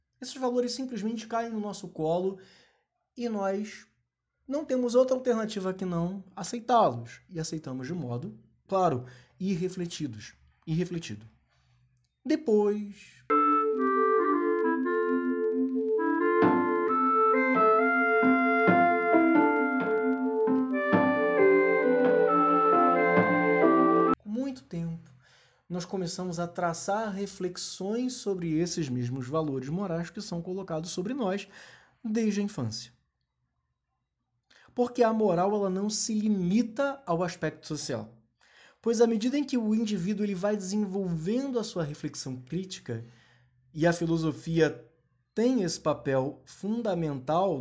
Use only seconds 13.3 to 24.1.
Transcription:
13.30 13.47 D4 medium
13.30 13.61 A4 medium
13.50 13.69 A4 medium
13.72 13.92 C4 medium
13.72 14.20 G4 medium
13.95 14.15 A4 medium
14.17 14.37 D4 medium
14.17 14.26 F4 medium
14.25 14.35 G4 medium
14.33 14.63 F4 medium
14.40 14.60 A4 medium
14.63 14.82 C4 medium
14.63 14.73 E4 medium
14.85 15.66 F4 medium
14.85 15.04 A4 medium
15.07 15.27 C4 medium
15.30 15.49 A4 medium
15.52 15.72 C4 medium
15.75 15.94 A4 medium
15.97 16.17 D4 medium
15.97 16.18 E4 medium
16.20 16.90 F4 medium
16.20 16.39 A4 medium
16.42 16.62 C4 medium
16.42 18.18 D4 medium
16.42 frame drum medium
16.64 16.84 A4 medium
16.64 frame drum soft
16.87 17.07 C4 medium
16.87 17.35 A4 medium
16.87 frame drum soft
17.10 17.29 A4 medium
17.32 17.52 C4 medium
17.32 17.55 C5 medium
17.54 17.74 A4 medium
17.54 17.80 E5 medium
17.54 frame drum soft
17.77 17.97 C4 medium
17.77 20.47 F5 medium
18.00 18.19 A4 medium
18.22 18.42 C4 medium
18.22 18.69 C4 medium
18.44 18.64 A4 medium
18.67 18.87 C4 medium
18.67 19.14 F4 medium
18.67 frame drum medium
18.89 19.09 A4 medium
18.89 frame drum soft
19.12 19.31 C4 medium
19.12 19.35 E4 medium
19.35 20.50 D4 medium
19.35 19.54 A4 medium
19.57 19.77 C4 medium
19.80 19.99 A4 medium
19.80 frame drum soft
20.02 20.21 C4 medium
20.25 20.44 A4 medium
20.47 20.89 C4 medium
20.47 20.67 C4 medium
20.70 20.89 G4 medium
20.70 21.39 D5 medium
20.92 24.14 F3 medium
20.92 21.12 C4 medium
20.92 24.14 C4 medium
20.92 21.38 D4 medium
20.92 24.14 D4 medium
20.92 frame drum medium
21.15 21.34 A4 medium
21.15 frame drum soft
21.37 21.57 D4 medium
21.37 22.76 G4 medium
21.37 21.84 C5 medium
21.60 21.79 A4 medium
21.82 22.02 C4 medium
21.82 22.29 B4 medium
22.05 22.24 A4 medium
22.05 frame drum soft
22.27 22.46 D4 medium
22.27 22.94 A4 medium
22.49 22.69 A4 medium
22.72 22.91 C4 medium
22.72 23.65 F4 medium
22.94 23.14 A4 medium
22.94 23.63 C5 medium
23.17 23.36 D4 medium
23.17 frame drum medium
23.39 23.59 A4 medium
23.39 frame drum soft
23.62 23.82 C4 medium
23.62 24.14 E4 medium
23.62 24.09 G4 medium
23.84 24.04 A4 medium
24.07 24.14 C4 medium
24.07 24.14 A4 medium

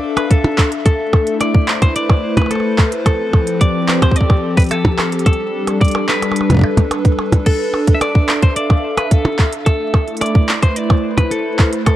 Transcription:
0.00 1.74 D4 medium
0.00 1.74 A4 medium
0.00 0.17 D5 loud
0.00 1.74 E5 medium
0.00 0.86 F5 medium
0.17 0.31 B4 medium
0.17 closed hi-hat soft
0.17 percussion blips medium
0.31 0.69 A4 loud
0.31 kick loud
0.31 closed hi-hat medium
0.44 percussion blips medium
0.58 kick loud
0.58 clap loud
0.72 closed hi-hat soft
0.86 3.06 A3 medium
0.86 1.37 A4 loud
0.86 kick loud
0.86 closed hi-hat medium
0.86 percussion blips medium
1.13 3.76 E4 medium
1.13 kick loud
1.13 percussion blips medium
1.27 closed hi-hat medium
1.41 1.79 D5 loud
1.41 closed hi-hat medium
1.41 percussion blips medium
1.45 3.94 C5 medium
1.54 kick loud
1.68 3.94 B4 medium
1.68 clap loud
1.82 1.96 C5 medium
1.82 kick loud
1.82 closed hi-hat medium
1.82 percussion blips soft
1.96 2.37 D5 loud
1.96 closed hi-hat medium
2.10 kick loud
2.10 percussion blips medium
2.37 2.51 B4 medium
2.37 kick loud
2.37 closed hi-hat soft
2.37 percussion blips medium
2.37 percussion blips soft
2.42 percussion blips soft
2.46 percussion blips soft
2.51 2.89 A4 medium
2.51 closed hi-hat medium
2.51 percussion blips soft
2.55 percussion blips soft
2.60 percussion blips soft
2.78 kick loud
2.78 clap loud
2.78 percussion blips medium
2.92 closed hi-hat soft
3.06 5.26 F3 medium
3.06 3.63 A4 loud
3.06 kick loud
3.06 closed hi-hat medium
3.06 percussion blips medium
3.12 5.26 C4 medium
3.33 6.14 G4 medium
3.33 kick loud
3.33 percussion blips medium
3.47 closed hi-hat medium
3.61 4.02 D5 loud
3.61 kick loud
3.61 closed hi-hat medium
3.88 clap loud
3.88 percussion blips medium
4.02 10.54 A4 medium
4.02 4.16 C5 medium
4.02 kick loud
4.02 closed hi-hat medium
4.02 percussion blips medium
4.11 kick medium
4.16 4.57 D5 loud
4.16 closed hi-hat medium
4.21 kick medium
4.30 kick loud
4.30 percussion blips medium
4.57 4.62 B4 medium
4.57 kick loud
4.57 closed hi-hat soft
4.60 closed hi-hat soft
4.62 closed hi-hat soft
4.64 closed hi-hat soft
4.66 closed hi-hat soft
4.69 closed hi-hat soft
4.71 5.12 A4 medium
4.71 closed hi-hat medium
4.71 percussion blips medium
4.85 kick loud
4.85 percussion blips medium
4.98 clap loud
4.98 percussion blips medium
5.12 closed hi-hat soft
5.19 closed hi-hat soft
5.26 7.46 G3 medium
5.26 5.77 A4 medium
5.26 kick loud
5.26 closed hi-hat medium
5.26 percussion blips medium
5.33 10.41 D4 medium
5.33 closed hi-hat soft
5.67 closed hi-hat medium
5.67 percussion blips medium
5.81 6.08 D5 loud
5.81 kick loud
5.81 closed hi-hat soft
5.85 closed hi-hat soft
5.88 closed hi-hat soft
5.91 closed hi-hat medium
5.91 percussion blips medium
6.09 6.87 B4 medium
6.09 8.34 B4 medium
6.09 clap loud
6.22 closed hi-hat medium
6.22 percussion blips medium
6.32 percussion blips soft
6.36 closed hi-hat medium
6.41 percussion blips soft
6.50 kick medium
6.50 closed hi-hat soft
6.50 percussion blips medium
6.52 kick medium
6.54 kick medium
6.57 kick medium
6.59 kick medium
6.61 kick loud
6.61 percussion blips medium
6.77 kick loud
6.77 closed hi-hat medium
6.77 percussion blips medium
6.91 closed hi-hat medium
6.91 percussion blips medium
7.05 kick loud
7.05 closed hi-hat soft
7.19 percussion blips medium
7.32 kick loud
7.32 closed hi-hat medium
7.32 percussion blips medium
7.46 7.96 A4 medium
7.46 kick loud
7.46 closed hi-hat medium
7.46 crash medium
7.74 percussion blips medium
7.87 kick loud
7.87 closed hi-hat medium
7.94 8.01 E5 medium
8.01 8.40 D5 medium
8.01 closed hi-hat medium
8.01 percussion blips medium
8.07 10.54 E5 medium
8.15 kick loud
8.29 clap loud
8.29 percussion blips medium
8.42 8.56 C5 medium
8.42 9.66 F5 medium
8.42 kick loud
8.42 closed hi-hat medium
8.56 8.97 D5 medium
8.56 closed hi-hat medium
8.70 kick loud
8.70 percussion blips medium
8.97 9.11 B4 medium
8.97 closed hi-hat medium
8.97 percussion blips medium
9.11 9.53 A4 medium
9.11 kick loud
9.11 closed hi-hat medium
9.25 percussion blips medium
9.39 kick loud
9.39 clap loud
9.53 closed hi-hat medium
9.66 11.87 A3 medium
9.66 10.18 A4 medium
9.66 kick loud
9.66 closed hi-hat medium
9.66 percussion blips medium
9.94 kick loud
9.94 percussion blips medium
10.02 11.96 E4 medium
10.08 closed hi-hat soft
10.17 closed hi-hat soft
10.21 11.96 B4 medium
10.21 10.60 D5 medium
10.21 closed hi-hat medium
10.21 percussion blips medium
10.26 closed hi-hat soft
10.35 kick loud
10.49 clap loud
10.62 10.76 C5 medium
10.62 11.96 C5 medium
10.62 kick loud
10.62 closed hi-hat medium
10.62 percussion blips medium
10.76 11.17 D5 loud
10.76 closed hi-hat medium
10.90 kick loud
10.90 percussion blips medium
11.17 11.32 B4 medium
11.17 kick loud
11.17 closed hi-hat medium
11.17 percussion blips medium
11.31 11.70 A4 medium
11.31 closed hi-hat medium
11.59 kick loud
11.59 clap loud
11.59 percussion blips medium
11.73 closed hi-hat medium
11.86 11.96 F3 medium
11.86 11.96 A4 medium
11.86 kick loud
11.86 closed hi-hat medium
11.86 percussion blips medium

